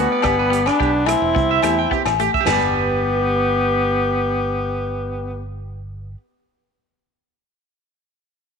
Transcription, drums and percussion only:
0, 0, Header, 1, 2, 480
1, 0, Start_track
1, 0, Key_signature, 1, "major"
1, 0, Tempo, 554170
1, 213, Time_signature, 4, 2, 24, 8
1, 7445, End_track
2, 0, Start_track
2, 0, Title_t, "Drums"
2, 194, Note_on_c, 9, 68, 66
2, 205, Note_on_c, 9, 37, 70
2, 212, Note_on_c, 9, 36, 87
2, 281, Note_off_c, 9, 68, 0
2, 291, Note_off_c, 9, 37, 0
2, 299, Note_off_c, 9, 36, 0
2, 458, Note_on_c, 9, 42, 51
2, 544, Note_off_c, 9, 42, 0
2, 571, Note_on_c, 9, 68, 67
2, 582, Note_on_c, 9, 37, 62
2, 657, Note_off_c, 9, 68, 0
2, 669, Note_off_c, 9, 37, 0
2, 697, Note_on_c, 9, 36, 72
2, 784, Note_off_c, 9, 36, 0
2, 922, Note_on_c, 9, 68, 72
2, 940, Note_on_c, 9, 37, 78
2, 940, Note_on_c, 9, 42, 49
2, 1008, Note_off_c, 9, 68, 0
2, 1027, Note_off_c, 9, 37, 0
2, 1027, Note_off_c, 9, 42, 0
2, 1178, Note_on_c, 9, 36, 94
2, 1265, Note_off_c, 9, 36, 0
2, 1407, Note_on_c, 9, 68, 64
2, 1414, Note_on_c, 9, 37, 66
2, 1414, Note_on_c, 9, 42, 47
2, 1494, Note_off_c, 9, 68, 0
2, 1501, Note_off_c, 9, 37, 0
2, 1501, Note_off_c, 9, 42, 0
2, 1657, Note_on_c, 9, 36, 64
2, 1743, Note_off_c, 9, 36, 0
2, 1780, Note_on_c, 9, 68, 70
2, 1785, Note_on_c, 9, 37, 62
2, 1867, Note_off_c, 9, 68, 0
2, 1871, Note_off_c, 9, 37, 0
2, 1900, Note_on_c, 9, 42, 40
2, 1987, Note_off_c, 9, 42, 0
2, 2030, Note_on_c, 9, 36, 71
2, 2116, Note_off_c, 9, 36, 0
2, 2136, Note_on_c, 9, 68, 99
2, 2142, Note_on_c, 9, 38, 79
2, 2142, Note_on_c, 9, 43, 70
2, 2142, Note_on_c, 9, 55, 64
2, 2222, Note_off_c, 9, 68, 0
2, 2228, Note_off_c, 9, 38, 0
2, 2228, Note_off_c, 9, 43, 0
2, 2228, Note_off_c, 9, 55, 0
2, 7445, End_track
0, 0, End_of_file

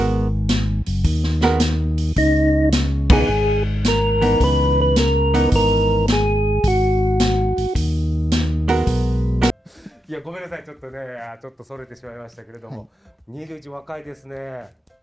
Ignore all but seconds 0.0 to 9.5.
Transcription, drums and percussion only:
0, 0, Header, 1, 2, 480
1, 0, Start_track
1, 0, Key_signature, 5, "minor"
1, 0, Tempo, 559180
1, 1858, Time_signature, 4, 2, 24, 8
1, 8157, End_track
2, 0, Start_track
2, 0, Title_t, "Drums"
2, 420, Note_on_c, 9, 42, 54
2, 423, Note_on_c, 9, 38, 69
2, 506, Note_off_c, 9, 42, 0
2, 509, Note_off_c, 9, 38, 0
2, 740, Note_on_c, 9, 46, 35
2, 826, Note_off_c, 9, 46, 0
2, 895, Note_on_c, 9, 46, 49
2, 899, Note_on_c, 9, 36, 36
2, 981, Note_off_c, 9, 46, 0
2, 984, Note_off_c, 9, 36, 0
2, 1060, Note_on_c, 9, 38, 28
2, 1146, Note_off_c, 9, 38, 0
2, 1209, Note_on_c, 9, 38, 39
2, 1295, Note_off_c, 9, 38, 0
2, 1371, Note_on_c, 9, 42, 53
2, 1373, Note_on_c, 9, 38, 64
2, 1457, Note_off_c, 9, 42, 0
2, 1459, Note_off_c, 9, 38, 0
2, 1697, Note_on_c, 9, 46, 37
2, 1783, Note_off_c, 9, 46, 0
2, 1857, Note_on_c, 9, 46, 44
2, 1858, Note_on_c, 9, 36, 31
2, 1943, Note_off_c, 9, 46, 0
2, 1944, Note_off_c, 9, 36, 0
2, 2338, Note_on_c, 9, 42, 53
2, 2340, Note_on_c, 9, 38, 66
2, 2423, Note_off_c, 9, 42, 0
2, 2426, Note_off_c, 9, 38, 0
2, 2658, Note_on_c, 9, 51, 75
2, 2660, Note_on_c, 9, 36, 83
2, 2744, Note_off_c, 9, 51, 0
2, 2746, Note_off_c, 9, 36, 0
2, 3300, Note_on_c, 9, 42, 53
2, 3303, Note_on_c, 9, 38, 68
2, 3386, Note_off_c, 9, 42, 0
2, 3389, Note_off_c, 9, 38, 0
2, 3623, Note_on_c, 9, 46, 34
2, 3709, Note_off_c, 9, 46, 0
2, 3780, Note_on_c, 9, 36, 33
2, 3783, Note_on_c, 9, 46, 41
2, 3866, Note_off_c, 9, 36, 0
2, 3868, Note_off_c, 9, 46, 0
2, 4258, Note_on_c, 9, 42, 56
2, 4261, Note_on_c, 9, 38, 65
2, 4344, Note_off_c, 9, 42, 0
2, 4347, Note_off_c, 9, 38, 0
2, 4587, Note_on_c, 9, 46, 40
2, 4673, Note_off_c, 9, 46, 0
2, 4735, Note_on_c, 9, 46, 49
2, 4739, Note_on_c, 9, 36, 34
2, 4820, Note_off_c, 9, 46, 0
2, 4825, Note_off_c, 9, 36, 0
2, 5219, Note_on_c, 9, 42, 56
2, 5221, Note_on_c, 9, 38, 67
2, 5305, Note_off_c, 9, 42, 0
2, 5307, Note_off_c, 9, 38, 0
2, 5698, Note_on_c, 9, 36, 29
2, 5698, Note_on_c, 9, 46, 44
2, 5784, Note_off_c, 9, 36, 0
2, 5784, Note_off_c, 9, 46, 0
2, 6178, Note_on_c, 9, 42, 55
2, 6180, Note_on_c, 9, 38, 73
2, 6264, Note_off_c, 9, 42, 0
2, 6266, Note_off_c, 9, 38, 0
2, 6505, Note_on_c, 9, 46, 36
2, 6591, Note_off_c, 9, 46, 0
2, 6655, Note_on_c, 9, 36, 37
2, 6659, Note_on_c, 9, 46, 48
2, 6741, Note_off_c, 9, 36, 0
2, 6745, Note_off_c, 9, 46, 0
2, 7138, Note_on_c, 9, 42, 51
2, 7141, Note_on_c, 9, 38, 67
2, 7224, Note_off_c, 9, 42, 0
2, 7227, Note_off_c, 9, 38, 0
2, 7456, Note_on_c, 9, 46, 36
2, 7542, Note_off_c, 9, 46, 0
2, 7614, Note_on_c, 9, 36, 34
2, 7614, Note_on_c, 9, 46, 40
2, 7699, Note_off_c, 9, 46, 0
2, 7700, Note_off_c, 9, 36, 0
2, 8095, Note_on_c, 9, 42, 55
2, 8097, Note_on_c, 9, 38, 72
2, 8157, Note_off_c, 9, 38, 0
2, 8157, Note_off_c, 9, 42, 0
2, 8157, End_track
0, 0, End_of_file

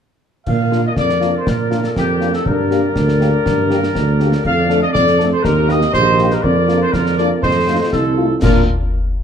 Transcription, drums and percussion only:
0, 0, Header, 1, 2, 480
1, 0, Start_track
1, 0, Key_signature, -2, "major"
1, 0, Tempo, 497100
1, 456, Time_signature, 2, 2, 24, 8
1, 8915, End_track
2, 0, Start_track
2, 0, Title_t, "Drums"
2, 452, Note_on_c, 9, 35, 68
2, 452, Note_on_c, 9, 49, 41
2, 548, Note_off_c, 9, 35, 0
2, 548, Note_off_c, 9, 49, 0
2, 698, Note_on_c, 9, 38, 47
2, 794, Note_off_c, 9, 38, 0
2, 931, Note_on_c, 9, 35, 64
2, 931, Note_on_c, 9, 38, 56
2, 1028, Note_off_c, 9, 35, 0
2, 1028, Note_off_c, 9, 38, 0
2, 1055, Note_on_c, 9, 38, 52
2, 1152, Note_off_c, 9, 38, 0
2, 1173, Note_on_c, 9, 38, 43
2, 1270, Note_off_c, 9, 38, 0
2, 1417, Note_on_c, 9, 35, 78
2, 1417, Note_on_c, 9, 38, 69
2, 1513, Note_off_c, 9, 35, 0
2, 1513, Note_off_c, 9, 38, 0
2, 1656, Note_on_c, 9, 38, 52
2, 1753, Note_off_c, 9, 38, 0
2, 1774, Note_on_c, 9, 38, 52
2, 1871, Note_off_c, 9, 38, 0
2, 1897, Note_on_c, 9, 35, 55
2, 1897, Note_on_c, 9, 38, 69
2, 1993, Note_off_c, 9, 35, 0
2, 1993, Note_off_c, 9, 38, 0
2, 2133, Note_on_c, 9, 38, 40
2, 2230, Note_off_c, 9, 38, 0
2, 2255, Note_on_c, 9, 38, 50
2, 2352, Note_off_c, 9, 38, 0
2, 2374, Note_on_c, 9, 35, 79
2, 2470, Note_off_c, 9, 35, 0
2, 2617, Note_on_c, 9, 38, 49
2, 2714, Note_off_c, 9, 38, 0
2, 2855, Note_on_c, 9, 35, 61
2, 2855, Note_on_c, 9, 38, 69
2, 2952, Note_off_c, 9, 35, 0
2, 2952, Note_off_c, 9, 38, 0
2, 2978, Note_on_c, 9, 38, 54
2, 3074, Note_off_c, 9, 38, 0
2, 3099, Note_on_c, 9, 38, 46
2, 3196, Note_off_c, 9, 38, 0
2, 3340, Note_on_c, 9, 35, 77
2, 3340, Note_on_c, 9, 38, 71
2, 3437, Note_off_c, 9, 35, 0
2, 3437, Note_off_c, 9, 38, 0
2, 3578, Note_on_c, 9, 38, 53
2, 3674, Note_off_c, 9, 38, 0
2, 3701, Note_on_c, 9, 38, 54
2, 3798, Note_off_c, 9, 38, 0
2, 3818, Note_on_c, 9, 35, 66
2, 3818, Note_on_c, 9, 38, 64
2, 3914, Note_off_c, 9, 35, 0
2, 3914, Note_off_c, 9, 38, 0
2, 4054, Note_on_c, 9, 38, 43
2, 4151, Note_off_c, 9, 38, 0
2, 4174, Note_on_c, 9, 38, 55
2, 4270, Note_off_c, 9, 38, 0
2, 4294, Note_on_c, 9, 35, 74
2, 4294, Note_on_c, 9, 49, 29
2, 4391, Note_off_c, 9, 35, 0
2, 4391, Note_off_c, 9, 49, 0
2, 4537, Note_on_c, 9, 38, 52
2, 4633, Note_off_c, 9, 38, 0
2, 4778, Note_on_c, 9, 35, 66
2, 4778, Note_on_c, 9, 38, 65
2, 4875, Note_off_c, 9, 35, 0
2, 4875, Note_off_c, 9, 38, 0
2, 4897, Note_on_c, 9, 38, 47
2, 4994, Note_off_c, 9, 38, 0
2, 5020, Note_on_c, 9, 38, 48
2, 5117, Note_off_c, 9, 38, 0
2, 5257, Note_on_c, 9, 35, 72
2, 5257, Note_on_c, 9, 38, 68
2, 5353, Note_off_c, 9, 35, 0
2, 5353, Note_off_c, 9, 38, 0
2, 5494, Note_on_c, 9, 38, 52
2, 5591, Note_off_c, 9, 38, 0
2, 5613, Note_on_c, 9, 38, 56
2, 5709, Note_off_c, 9, 38, 0
2, 5732, Note_on_c, 9, 35, 66
2, 5732, Note_on_c, 9, 38, 65
2, 5828, Note_off_c, 9, 35, 0
2, 5828, Note_off_c, 9, 38, 0
2, 5970, Note_on_c, 9, 38, 43
2, 6066, Note_off_c, 9, 38, 0
2, 6089, Note_on_c, 9, 38, 48
2, 6186, Note_off_c, 9, 38, 0
2, 6216, Note_on_c, 9, 35, 73
2, 6312, Note_off_c, 9, 35, 0
2, 6455, Note_on_c, 9, 38, 50
2, 6552, Note_off_c, 9, 38, 0
2, 6695, Note_on_c, 9, 35, 67
2, 6695, Note_on_c, 9, 38, 58
2, 6792, Note_off_c, 9, 35, 0
2, 6792, Note_off_c, 9, 38, 0
2, 6818, Note_on_c, 9, 38, 52
2, 6914, Note_off_c, 9, 38, 0
2, 6935, Note_on_c, 9, 38, 39
2, 7032, Note_off_c, 9, 38, 0
2, 7174, Note_on_c, 9, 35, 79
2, 7174, Note_on_c, 9, 38, 58
2, 7271, Note_off_c, 9, 35, 0
2, 7271, Note_off_c, 9, 38, 0
2, 7654, Note_on_c, 9, 35, 61
2, 7654, Note_on_c, 9, 38, 57
2, 7751, Note_off_c, 9, 35, 0
2, 7751, Note_off_c, 9, 38, 0
2, 8130, Note_on_c, 9, 35, 88
2, 8130, Note_on_c, 9, 38, 81
2, 8130, Note_on_c, 9, 49, 70
2, 8227, Note_off_c, 9, 35, 0
2, 8227, Note_off_c, 9, 38, 0
2, 8227, Note_off_c, 9, 49, 0
2, 8915, End_track
0, 0, End_of_file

